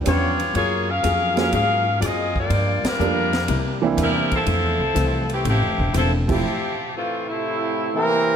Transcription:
0.04 0.54 E2 medium
0.04 0.41 G2 medium
0.04 0.42 F3 medium
0.04 0.35 B3 medium
0.04 0.42 B3 medium
0.04 0.52 B3 medium
0.04 0.36 C#4 soft
0.04 0.35 D4 soft
0.04 0.36 F4 soft
0.04 0.36 G4 medium
0.04 hi-hat pedal medium
0.04 ride medium
0.08 0.42 C#4 medium
0.08 0.53 F4 medium
0.08 0.53 G4 medium
0.08 0.53 C#5 medium
0.40 ride soft
0.54 1.03 F#2 medium
0.54 0.90 F#3 soft
0.54 0.90 A#3 soft
0.54 0.87 A#3 medium
0.54 0.91 F4 medium
0.54 0.87 F4 medium
0.54 0.87 G#4 medium
0.54 0.91 G#4 medium
0.54 0.87 C#5 loud
0.54 ride medium
0.89 1.38 C#4 loud
0.89 1.38 G#4 loud
0.89 1.38 A#4 medium
0.89 1.37 F5 loud
1.03 1.52 F2 medium
1.03 1.39 F#3 medium
1.03 1.39 A#3 medium
1.03 1.40 F4 medium
1.03 1.40 G#4 medium
1.03 hi-hat pedal medium
1.03 ride medium
1.36 1.51 F#3 medium
1.36 1.51 A#3 medium
1.36 1.51 C#4 medium
1.36 1.53 C#4 medium
1.36 1.51 F4 medium
1.36 1.52 G#4 medium
1.36 1.53 G#4 medium
1.36 1.52 A#4 medium
1.36 1.52 F5 medium
1.36 snare medium
1.36 ride soft
1.52 2.01 G#2 medium
1.52 1.88 F#3 soft
1.52 1.88 A#3 soft
1.52 1.96 C#4 medium
1.52 1.89 F4 soft
1.52 1.96 G#4 medium
1.52 1.89 G#4 medium
1.52 1.95 A#4 medium
1.52 1.96 F5 loud
1.52 ride medium
2.00 2.50 F#2 medium
2.00 2.37 F#3 medium
2.00 2.37 A#3 medium
2.00 2.37 F4 medium
2.00 2.38 G#4 medium
2.00 2.03 D5 medium
2.00 hi-hat pedal medium
2.00 ride medium
2.04 2.37 C4 medium
2.04 2.37 F4 medium
2.04 2.37 G#4 medium
2.04 2.37 D#5 medium
2.36 2.83 A#3 medium
2.36 2.83 F4 medium
2.36 2.83 G4 medium
2.36 2.83 D5 medium
2.36 kick medium
2.50 2.86 G2 medium
2.50 2.82 G2 medium
2.50 2.86 F3 medium
2.50 2.87 A#3 medium
2.50 2.87 D4 medium
2.50 ride medium
2.84 3.85 A#4 medium
2.84 muted upright bass stroke soft
2.84 snare medium
2.84 ride medium
2.88 3.85 G3 medium
2.88 3.85 D4 medium
2.88 3.51 F4 medium
2.99 3.48 F2 medium
2.99 3.35 G2 medium
2.99 3.35 F3 medium
2.99 3.31 G3 medium
2.99 3.35 A#3 medium
2.99 3.31 A#3 medium
2.99 3.36 D4 medium
2.99 3.31 D4 medium
2.99 3.32 F4 medium
2.99 3.31 A4 medium
2.99 hi-hat pedal medium
3.33 snare medium
3.33 ride soft
3.48 3.97 C2 medium
3.48 3.84 C3 medium
3.48 3.84 G3 medium
3.48 3.85 A#3 medium
3.48 3.85 E4 medium
3.48 ride medium
3.82 4.44 E3 medium
3.82 4.44 A#3 medium
3.82 4.44 C4 medium
3.82 4.45 D4 medium
3.82 4.45 E4 medium
3.97 4.46 E2 medium
3.97 4.33 C3 medium
3.97 4.34 G3 medium
3.97 4.34 A#3 medium
3.97 4.31 C4 medium
3.97 4.34 E4 medium
3.97 hi-hat pedal medium
3.97 ride medium
4.01 4.32 G3 medium
4.01 4.32 E4 medium
4.01 4.32 A#4 loud
4.31 kick medium
4.31 ride soft
4.36 5.28 F3 loud
4.36 5.28 C4 loud
4.36 5.28 E4 loud
4.36 5.28 A4 loud
4.46 4.83 F2 medium
4.46 4.63 F2 medium
4.46 4.83 E3 medium
4.46 4.84 A3 medium
4.46 4.84 C4 medium
4.46 ride medium
4.63 4.78 E2 medium
4.79 4.95 C2 medium
4.94 5.44 C2 medium
4.94 5.31 F2 medium
4.94 5.31 E3 medium
4.94 5.32 A3 medium
4.94 5.32 C4 medium
4.94 hi-hat pedal soft
4.94 ride medium
5.29 5.47 E3 medium
5.29 5.47 G4 medium
5.29 ride soft
5.34 5.47 A3 medium
5.34 5.47 C4 medium
5.44 5.62 A1 medium
5.44 5.80 F2 soft
5.44 5.81 E3 medium
5.44 5.81 A3 medium
5.44 5.82 C4 medium
5.44 ride medium
5.49 5.93 F3 medium
5.49 5.93 C4 medium
5.49 5.93 E4 medium
5.49 5.93 G4 loud
5.62 5.78 F1 medium
5.78 5.94 E1 medium
5.78 kick soft
5.93 6.43 E1 medium
5.93 6.30 F2 medium
5.93 6.30 E3 medium
5.93 6.12 F3 medium
5.93 6.30 A3 medium
5.93 6.30 C4 medium
5.93 6.12 C4 medium
5.93 6.12 E4 medium
5.93 6.11 A4 loud
5.93 hi-hat pedal medium
5.93 ride medium
6.28 6.42 F3 medium
6.28 6.91 F3 medium
6.28 6.43 A3 medium
6.28 6.43 C4 medium
6.28 6.91 C4 medium
6.28 6.43 E4 medium
6.28 6.90 E4 medium
6.28 6.43 G4 medium
6.28 kick medium
6.28 crash medium
6.32 6.91 G4 loud
6.95 7.28 E3 medium
6.95 7.27 A3 medium
6.95 7.27 C4 medium
6.95 7.29 F4 medium
7.27 8.22 A2 medium
7.27 7.90 C3 medium
7.27 8.22 F3 medium
7.27 8.22 A3 medium
7.27 8.22 C4 medium
7.27 8.22 E4 medium
7.92 8.35 C3 medium
7.92 8.35 E3 medium
7.92 8.35 A#3 medium
7.92 8.35 A#4 loud
7.96 8.35 C4 medium
7.96 8.35 E4 medium

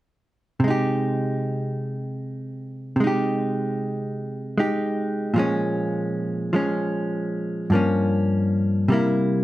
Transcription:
0.60 2.95 C3 soft
0.64 2.99 G#3 soft
0.64 3.01 D#4 soft
0.70 3.03 G4 soft
2.96 5.33 C3 soft
3.00 4.56 G#3 soft
3.00 4.58 D#4 soft
3.07 4.59 G4 soft
4.58 5.35 G#3 soft
4.58 5.36 D#4 soft
4.58 5.36 G4 soft
5.34 7.70 A#2 soft
5.34 6.52 F3 soft
5.34 6.53 G#3 soft
5.39 6.55 C#4 medium
6.53 7.71 F3 soft
6.53 7.72 G#3 soft
6.53 7.72 C#4 soft
7.70 8.88 G2 soft
7.70 8.89 F3 soft
7.70 8.90 A#3 soft
7.75 8.91 C#4 soft
8.88 9.44 C3 soft
8.88 9.44 G3 soft
8.88 9.44 A#3 medium
8.93 9.44 E4 soft

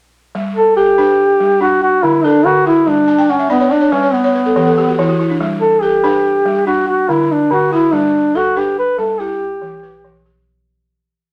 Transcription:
0.35 0.77 G3 medium
0.56 0.75 A4 medium
0.76 1.57 G4 medium
0.76 1.40 A4 medium
0.98 1.40 D4 medium
0.98 1.61 B4 medium
1.40 1.61 G3 medium
1.61 2.24 D4 medium
1.61 1.81 F#4 medium
1.82 2.04 F#4 medium
2.03 2.45 D3 medium
2.03 2.26 E4 medium
2.24 2.47 D4 medium
2.24 2.87 A4 medium
2.45 2.87 D3 medium
2.45 2.66 F#4 medium
2.66 2.90 E4 medium
2.66 3.08 F#4 medium
2.87 3.29 G3 medium
2.87 3.32 D4 medium
3.08 3.27 A5 medium
3.18 3.38 G5 medium
3.29 3.50 C#4 medium
3.29 3.49 F#5 medium
3.40 3.59 E5 medium
3.50 3.73 B3 medium
3.50 3.92 D4 medium
3.50 3.69 D5 medium
3.60 3.80 C#5 medium
3.71 3.94 D4 medium
3.71 3.91 D5 medium
3.81 4.01 C#5 medium
3.92 4.13 G3 medium
3.92 4.15 C#4 medium
3.92 4.12 B4 medium
4.03 4.22 C#5 medium
4.13 5.18 B3 medium
4.13 4.33 B4 medium
4.24 4.43 C#5 medium
4.35 4.54 B4 medium
4.46 4.65 A4 medium
4.56 4.97 E3 medium
4.56 4.75 G4 medium
4.67 4.86 A4 medium
4.78 4.97 G4 medium
4.88 5.07 F#4 medium
4.99 5.40 E3 medium
4.99 5.18 E4 medium
5.09 5.28 F#4 medium
5.19 5.38 E4 medium
5.30 5.49 D4 medium
5.41 5.82 G3 medium
5.61 5.84 A4 medium
5.82 6.66 G4 medium
5.82 6.45 A4 medium
6.04 6.45 D4 medium
6.04 6.66 B4 medium
6.45 6.66 G3 medium
6.66 7.29 D4 medium
6.66 6.86 F#4 medium
6.88 7.12 F#4 medium
7.09 7.50 D3 medium
7.09 7.33 E4 medium
7.32 7.51 D4 medium
7.51 7.93 D3 medium
7.51 7.71 F#4 medium
7.72 7.95 E4 medium
7.72 8.14 F#4 medium
7.93 8.35 G3 medium
7.93 8.38 D4 medium
8.35 8.59 F#4 medium
8.35 8.98 A4 medium
8.56 8.98 D4 medium
8.56 8.77 G4 medium
8.56 9.20 B4 medium
8.79 8.98 B4 medium
8.98 9.19 G3 medium
8.98 9.22 A4 medium
9.20 9.83 E4 medium
9.20 10.26 G4 medium
9.62 10.03 E3 medium
9.83 10.46 B4 medium
10.05 10.46 E3 medium
10.26 10.68 G4 medium

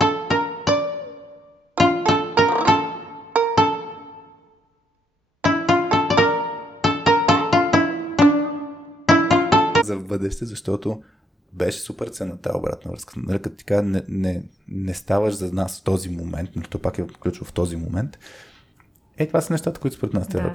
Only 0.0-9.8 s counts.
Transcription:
0.00 1.38 E4 medium
0.00 0.36 A4 medium
0.00 0.29 A4 medium
0.30 2.14 A#4 medium
0.30 0.65 A#4 medium
0.67 2.27 D5 medium
0.67 1.11 D5 medium
1.11 1.30 A#4 medium
1.78 2.05 F4 medium
1.78 3.99 F4 loud
2.06 2.34 A4 medium
2.06 2.44 A4 loud
2.37 2.65 A#4 medium
2.37 2.74 A#4 medium
2.48 2.58 F3 soft
2.48 2.55 A3 soft
2.55 2.68 A#3 soft
2.55 2.60 D4 soft
2.61 2.65 E4 medium
2.65 2.78 F4 medium
2.65 3.31 A4 medium
2.65 3.57 A4 loud
3.36 3.56 A#4 medium
3.57 5.48 A4 medium
3.57 4.94 A4 medium
5.44 5.67 E4 medium
5.44 5.75 E4 medium
5.69 7.52 F4 medium
5.69 5.91 F4 medium
5.91 6.14 A4 medium
5.91 6.24 A4 medium
6.10 7.70 D5 medium
6.17 7.04 A#4 medium
6.17 6.90 A#4 medium
6.84 7.12 A4 loud
7.06 7.35 A#4 loud
7.06 7.28 A#4 medium
7.28 7.71 A4 medium
7.28 9.19 A4 loud
7.53 7.79 F4 medium
7.73 9.08 E4 medium
7.73 8.17 E4 medium
8.19 9.82 D4 medium
8.19 8.84 D4 medium
9.09 9.37 E4 loud
9.09 9.31 E4 medium
9.31 9.82 F4 medium
9.31 9.53 F4 medium
9.52 9.81 A4 loud
9.52 9.74 A4 medium
9.75 9.82 A#4 medium

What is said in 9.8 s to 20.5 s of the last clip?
за бъдеще, защото беше супер ценна тази обратна връзка. Нали, като ти кажа, не, не, не ставаш за нас в този момент, но то пак е ключово в този момент. Е, това са нещата, които според нас трябва да, Да.